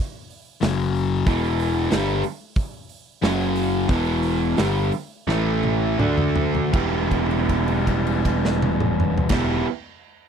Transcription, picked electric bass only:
0.63 1.23 F#1 medium
1.27 1.87 E1 loud
1.93 2.22 G1 medium
3.23 3.86 F#1 medium
3.89 4.54 E1 loud
4.58 4.90 G1 medium
5.27 5.95 A1 loud
6.00 6.70 D2 medium
6.74 9.18 E1 loud
9.30 9.62 E1 medium

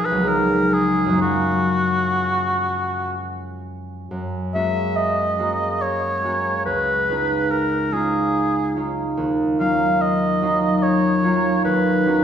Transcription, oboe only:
0.05 0.30 B4 medium
0.28 0.75 A#4 medium
0.74 1.21 G#4 medium
1.21 3.12 F#4 medium
4.54 4.98 E5 medium
4.96 5.83 D#5 medium
5.82 6.65 C#5 medium
6.66 7.53 B4 medium
7.51 7.94 A#4 medium
7.93 8.76 G#4 soft
9.60 10.03 F5 medium
10.02 10.84 D#5 medium
10.83 11.64 C#5 medium
11.65 12.24 B4 medium

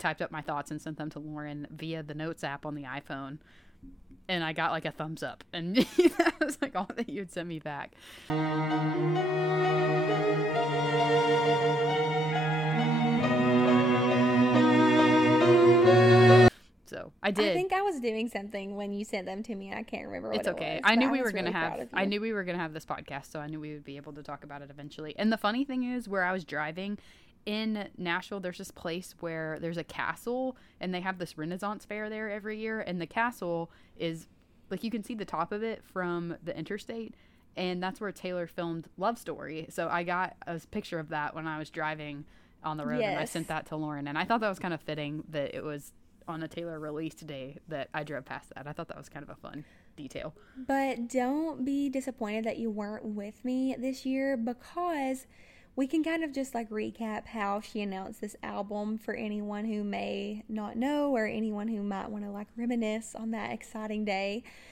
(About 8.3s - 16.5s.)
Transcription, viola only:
8.30 8.95 D#4 medium
8.93 9.18 F4 medium
9.17 10.09 F#4 medium
10.08 10.52 G#4 medium
10.53 12.29 A#4 medium
12.74 13.19 A#3 medium
13.17 14.55 B3 medium
14.53 15.42 D#4 medium
15.40 15.83 F4 medium
15.84 16.48 F#4 loud

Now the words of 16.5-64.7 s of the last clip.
So I did. I think I was doing something when you sent them to me, and I can't remember what it's it okay. was, I knew we was were gonna have. I knew we were gonna have this podcast, so I knew we would be able to talk about it eventually. And the funny thing is, where I was driving in Nashville, there's this place where there's a castle, and they have this Renaissance fair there every year. And the castle is like you can see the top of it from the interstate, and that's where Taylor filmed Love Story. So I got a picture of that when I was driving on the road, and I sent that to Lauren, and I thought that was kind of fitting that it was on a Taylor release day that I drove past that. I thought that was kind of a fun detail. But don't be disappointed that you weren't with me this year because we can kind of just like recap how she announced this album for anyone who may not know or anyone who might want to like reminisce on that exciting day.